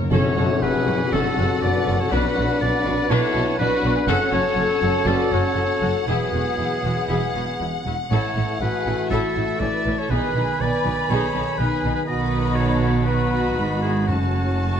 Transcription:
Already playing: viola section A#4, violin section C#5
0.03 timpani F#2
0.11 double bass section F#1, cello section F#2, trombone section F#3 C#4, trumpet section A3, viola section C#4 A4, violin section A4 F#5, french horn section A4, oboe C#5, clarinet C#5, tam-tam
0.36 double bass section F#1, cello section F#2, viola section C#4 F#4
0.62 double bass section F#1, cello section F#2, viola section C#4, violin section G#4, french horn section G#4, oboe B4, clarinet B4
0.87 double bass section F#1, cello section F#2, viola section C#4 F#4
1.11 double bass section F#1, cello section F#2, trombone section C#3 F#3, viola section C#4 A4, french horn section F#4, violin section F#4, trumpet section A4, oboe A4, clarinet A4
1.38 double bass section F#1, cello section F#2, viola section C#4 F#4
1.62 double bass section F#1, cello section F#2, viola section C#4, violin section B4, oboe D5, clarinet D5
1.87 double bass section F#1, cello section F#2, viola section C#4 F#4
1.99 violin section A4, oboe C#5, clarinet C#5
2.11 double bass section B1, cello section B2, trombone section F#3 D4, french horn section D4, viola section D4 B4, violin section F#4, oboe B4, trumpet section B4, clarinet B4
2.37 double bass section B1, cello section B2, viola section D4 F#4
2.60 double bass section B1, cello section B2, trombone section F#3 D4, viola section D4, violin section B4, trumpet section B4, oboe D5, clarinet D5
2.85 double bass section B1, cello section B2, viola section D4 F#4
3.09 double bass section B1, cello section B2, viola section D4 B4, french horn section E4, violin section A4, oboe C#5, clarinet C#5
3.34 double bass section B1, cello section B2, viola section D4 F#4
3.59 double bass section B1, cello section B2, trombone section F#3 D4, french horn section D4, viola section D4, violin section F#4, oboe B4, trumpet section B4, clarinet B4
3.83 double bass section B1, cello section B2, viola section D4 F#4
3.95 violin section G#4, oboe B4, clarinet B4
4.07 double bass section F#1, cello section F#2, trombone section F#3 C#4, french horn section C#4, viola section C#4 A4, trumpet section A4, violin section C#5 F#5, oboe F#5, clarinet F#5
4.32 double bass section F#1, cello section F#2, viola section C#4 F#4, violin section A4, oboe C#5, clarinet C#5
4.57 double bass section F#1, cello section F#2, viola section C#4, french horn section A4
4.81 double bass section F#1, cello section F#2, viola section C#4 F#4
5.06 double bass section F#1, cello section F#2, viola section C#4 A4, french horn section F#4, violin section B4, oboe D5, clarinet D5
5.31 double bass section F#1, cello section F#2, viola section C#4 F#4, violin section A4, clarinet C#5, oboe C#5
5.56 double bass section F#1, cello section F#2, viola section C#4, french horn section A4
5.81 double bass section F#1, cello section F#2, viola section C#4 F#4
6.07 double bass section E1, cello section E2, trombone section F#3 B3, violin section E4, viola section E4 G#4, trumpet section G#4, oboe G#4, clarinet G#4, french horn section B4
6.32 double bass section E1, cello section E2, viola section E4 F#4
6.59 double bass section E1, cello section E2, viola section E4
6.84 double bass section E1, cello section E2, viola section E4 F#4
7.09 double bass section E1, cello section E2, viola section E4 G#4
7.35 double bass section E1, cello section E2, viola section E4 F#4
7.60 double bass section E1, cello section E2, viola section E4
7.86 double bass section E1, cello section E2, viola section E4 F#4
8.11 double bass section A1, cello section A2, trombone section E3 A3, trumpet section A3, french horn section E4, viola section E4 A4, violin section A4, oboe C#5, clarinet C#5
8.37 double bass section A1, cello section A2, viola section E4
8.61 double bass section A1, cello section A2, viola section C#4 E4, french horn section F#4, violin section G#4, oboe B4, clarinet B4
8.86 double bass section A1, cello section A2, viola section E4
9.10 double bass section A1, cello section A2, violin section E4 E5, viola section E4 A4, oboe A4, clarinet A4
9.35 double bass section A1, cello section A2, viola section E4
9.60 double bass section A1, cello section A2, viola section C#4 E4, french horn section E4, violin section B4, oboe D5, clarinet D5
9.86 double bass section A1, cello section A2, viola section E4
9.98 violin section A4, oboe C#5, clarinet C#5
10.10 double bass section B1, cello section B2, trombone section D#3 B3, viola section D#4 G#4, violin section G#4 B5, oboe B4, clarinet B4, french horn section B4, trumpet section G#5
10.35 double bass section B1, cello section B2, viola section D#4
10.60 double bass section B1, cello section B2, viola section B3 D#4, violin section B4, oboe D5, clarinet D5
10.85 double bass section B1, cello section B2, viola section D#4
11.09 double bass section B1, cello section B2, viola section D#4 G#4, violin section A4, oboe C#5, clarinet C#5
11.34 double bass section B1, cello section B2, viola section D#4
11.58 double bass section B1, cello section B2, viola section B3 D#4, french horn section D#4, violin section G#4, oboe B4, clarinet B4
11.83 double bass section B1, cello section B2, viola section D#4
11.95 violin section G#4, oboe B4, clarinet B4
12.06 double bass section B1, cello section B2, viola section D#4 F#4, trumpet section F#4, french horn section F#4, violin section B4 B5, oboe D#5, clarinet D#5
12.56 french horn section F#4, violin section A4, oboe C#5, clarinet C#5
13.05 viola section D#4 F#4, violin section F#4 B5, french horn section F#4, oboe B4, clarinet B4
13.57 double bass section G#1, cello section G#2, french horn section D#4
13.81 violin section E4, oboe G#4, clarinet G#4
14.08 double bass section F#1, cello section F#2, timpani F#2, trombone section C#3 A3, violin section C#4 A5, french horn section C#4, viola section C#4 F#4, oboe F#4, clarinet F#4
14.60 flute C#6

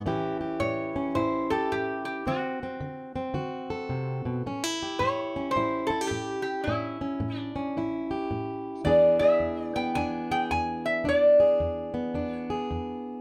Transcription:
0.06 steel-string acoustic guitar A2 E3 C#4 E4 G4
0.41 steel-string acoustic guitar G4
0.60 steel-string acoustic guitar A2, resonator guitar played with a steel bar C#5
0.96 steel-string acoustic guitar C#4
1.15 steel-string acoustic guitar A2 E4, resonator guitar played with a steel bar C5
1.50 steel-string acoustic guitar G4, resonator guitar played with a steel bar A4
1.72 steel-string acoustic guitar A2, resonator guitar played with a steel bar G4
2.05 resonator guitar played with a steel bar G4
2.27 steel-string acoustic guitar D3 C4, resonator guitar played with a steel bar F#4
2.63 steel-string acoustic guitar C4
2.81 steel-string acoustic guitar D3
3.16 steel-string acoustic guitar C4
3.34 steel-string acoustic guitar D3 F#4
3.70 steel-string acoustic guitar A4
3.89 steel-string acoustic guitar C3
4.25 steel-string acoustic guitar B2
4.46 steel-string acoustic guitar A2 C#4
4.64 steel-string acoustic guitar E4
4.83 steel-string acoustic guitar G4
4.99 steel-string acoustic guitar A2, resonator guitar played with a steel bar C#5
5.36 steel-string acoustic guitar C#4
5.51 resonator guitar played with a steel bar C5
5.56 steel-string acoustic guitar A2 E4
5.87 steel-string acoustic guitar E4, resonator guitar played with a steel bar A4
6.01 steel-string acoustic guitar G4
6.07 steel-string acoustic guitar A2, resonator guitar played with a steel bar G4
6.42 resonator guitar played with a steel bar G4
6.64 steel-string acoustic guitar A2, resonator guitar played with a steel bar E4
6.68 steel-string acoustic guitar C#4
7.01 steel-string acoustic guitar C#4
7.20 steel-string acoustic guitar A2
7.38 resonator guitar played with a steel bar D4
7.56 steel-string acoustic guitar C#4
7.77 steel-string acoustic guitar A2 E4
8.11 steel-string acoustic guitar G4
8.31 steel-string acoustic guitar A2
8.84 steel-string acoustic guitar E2 E3 B3 D4 G#4, resonator guitar played with a steel bar D5
9.19 steel-string acoustic guitar G#4, resonator guitar played with a steel bar E5
9.40 steel-string acoustic guitar E2
9.64 resonator guitar played with a steel bar D5
9.76 steel-string acoustic guitar B3, resonator guitar played with a steel bar G5
9.95 steel-string acoustic guitar E2 D4, resonator guitar played with a steel bar G#5
10.31 steel-string acoustic guitar G#4, resonator guitar played with a steel bar G5
10.51 steel-string acoustic guitar E2, resonator guitar played with a steel bar G#5
10.86 resonator guitar played with a steel bar E5
11.04 steel-string acoustic guitar E2 D4
11.09 resonator guitar played with a steel bar D5
11.40 steel-string acoustic guitar G#4
11.60 steel-string acoustic guitar E2
11.94 steel-string acoustic guitar B3
12.14 steel-string acoustic guitar E2 D4
12.33 resonator guitar played with a steel bar C#5
12.50 steel-string acoustic guitar G#4
12.71 steel-string acoustic guitar E2

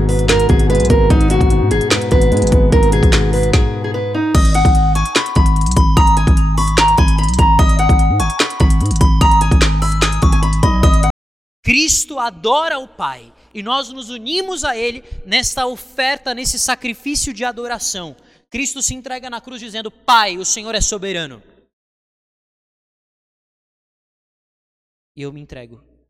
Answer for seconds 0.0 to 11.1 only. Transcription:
Already playing: 808-style bass G#1, grand piano G#2 B2 G#3 B3
0.09 steel-string acoustic guitar B4, open hi-hat
0.19 closed hi-hat
0.29 grand piano G#2, steel-string acoustic guitar A#4, snare, clap, closed hi-hat
0.40 closed hi-hat
0.49 808-style bass G#1, grand piano B2, steel-string acoustic guitar G#4, kick, closed hi-hat
0.59 closed hi-hat
0.69 grand piano G#3, steel-string acoustic guitar B4, closed hi-hat
0.75 closed hi-hat
0.80 808-style bass B1, closed hi-hat
0.85 closed hi-hat
0.90 808-style bass G#1, grand piano B3, steel-string acoustic guitar A#4, kick, closed hi-hat
1.10 808-style bass G#1, grand piano G#2, steel-string acoustic guitar D#4, kick, closed hi-hat
1.21 closed hi-hat
1.30 grand piano B2, steel-string acoustic guitar F#4, closed hi-hat
1.41 808-style bass G#1, kick, closed hi-hat
1.50 grand piano G#2, closed hi-hat
1.61 808-style bass G#2
1.71 808-style bass G#1, steel-string acoustic guitar G#4, closed hi-hat
1.81 closed hi-hat
1.91 grand piano G#2, steel-string acoustic guitar B4, snare, clap, closed hi-hat
2.02 closed hi-hat
2.11 808-style bass G#1, grand piano B2, steel-string acoustic guitar B4, kick, closed hi-hat
2.21 closed hi-hat
2.32 808-style bass G#2, grand piano G#3, closed hi-hat
2.37 closed hi-hat
2.42 808-style bass G#1, closed hi-hat
2.47 closed hi-hat
2.52 808-style bass G#1, grand piano B3, kick, closed hi-hat
2.72 808-style bass G#1, grand piano G#2, steel-string acoustic guitar A#4, kick, closed hi-hat
2.83 closed hi-hat
2.92 grand piano B2, steel-string acoustic guitar G#4, closed hi-hat
3.03 808-style bass G#1, kick, closed hi-hat
3.13 grand piano G#2, snare, clap, closed hi-hat
3.33 steel-string acoustic guitar B4, open hi-hat
3.43 closed hi-hat
3.53 steel-string acoustic guitar G#4, kick, snare
3.84 steel-string acoustic guitar G#4
3.94 steel-string acoustic guitar B4
4.14 steel-string acoustic guitar D#4
4.35 808-style bass G#1, steel-string acoustic guitar D#5, synth bell D#6, kick, closed hi-hat, crash
4.45 closed hi-hat
4.54 steel-string acoustic guitar F#5, closed hi-hat
4.65 808-style bass G#1, kick, closed hi-hat
4.75 closed hi-hat
4.95 steel-string acoustic guitar G#5, synth bell C#6, closed hi-hat
5.05 closed hi-hat
5.16 steel-string acoustic guitar B5, snare, clap, closed hi-hat
5.26 closed hi-hat
5.35 808-style bass G#1, steel-string acoustic guitar B5, kick, closed hi-hat
5.46 closed hi-hat
5.56 closed hi-hat
5.61 closed hi-hat
5.66 808-style bass B1, closed hi-hat
5.71 closed hi-hat
5.76 808-style bass G#1, synth bell B5, kick, closed hi-hat
5.97 808-style bass G#1, steel-string acoustic guitar A#5, synth bell D#6, kick, closed hi-hat
6.07 closed hi-hat
6.17 steel-string acoustic guitar G#5, closed hi-hat
6.27 808-style bass G#1, kick, closed hi-hat
6.37 closed hi-hat
6.58 steel-string acoustic guitar B5, synth bell C#6, open hi-hat
6.68 closed hi-hat
6.78 steel-string acoustic guitar A#5, snare, clap, closed hi-hat
6.88 closed hi-hat
6.98 808-style bass G#1, steel-string acoustic guitar G#5, synth bell B5, kick, closed hi-hat
7.08 closed hi-hat
7.18 steel-string acoustic guitar B5, closed hi-hat
7.23 closed hi-hat
7.28 808-style bass B1, closed hi-hat
7.34 closed hi-hat
7.39 808-style bass G#1, steel-string acoustic guitar A#5, kick, closed hi-hat
7.59 808-style bass G#1, steel-string acoustic guitar D#5, synth bell D#6, kick, closed hi-hat
7.69 closed hi-hat
7.79 steel-string acoustic guitar F#5, closed hi-hat
7.89 808-style bass G#1, kick, closed hi-hat
7.99 closed hi-hat
8.10 808-style bass G#2
8.20 808-style bass G#1, steel-string acoustic guitar G#5, synth bell C#6, closed hi-hat
8.30 closed hi-hat
8.40 steel-string acoustic guitar B5, snare, clap, closed hi-hat
8.50 closed hi-hat
8.60 808-style bass G#1, steel-string acoustic guitar B5, kick, closed hi-hat
8.70 closed hi-hat
8.81 808-style bass G#2, closed hi-hat
8.86 closed hi-hat
8.91 808-style bass G#1, closed hi-hat
8.96 closed hi-hat
9.01 808-style bass G#1, synth bell B5, kick, closed hi-hat
9.21 808-style bass G#1, steel-string acoustic guitar A#5, synth bell D#6, kick, closed hi-hat
9.31 closed hi-hat
9.41 steel-string acoustic guitar G#5, closed hi-hat
9.51 808-style bass G#1, kick, closed hi-hat
9.61 snare, clap, closed hi-hat
9.82 steel-string acoustic guitar B5, synth bell E6, open hi-hat
9.92 closed hi-hat
10.02 steel-string acoustic guitar G#5, synth bell D#6, snare, clap, closed hi-hat
10.12 closed hi-hat
10.22 808-style bass G#1, synth bell C#6, kick, closed hi-hat
10.32 steel-string acoustic guitar G#5, closed hi-hat
10.42 steel-string acoustic guitar B5, closed hi-hat
10.53 closed hi-hat
10.63 808-style bass B1, steel-string acoustic guitar D#5, synth bell B5, kick, closed hi-hat
10.83 808-style bass G#1, steel-string acoustic guitar D#5, synth bell D#6, kick, closed hi-hat
10.94 closed hi-hat
11.03 steel-string acoustic guitar F#5, closed hi-hat

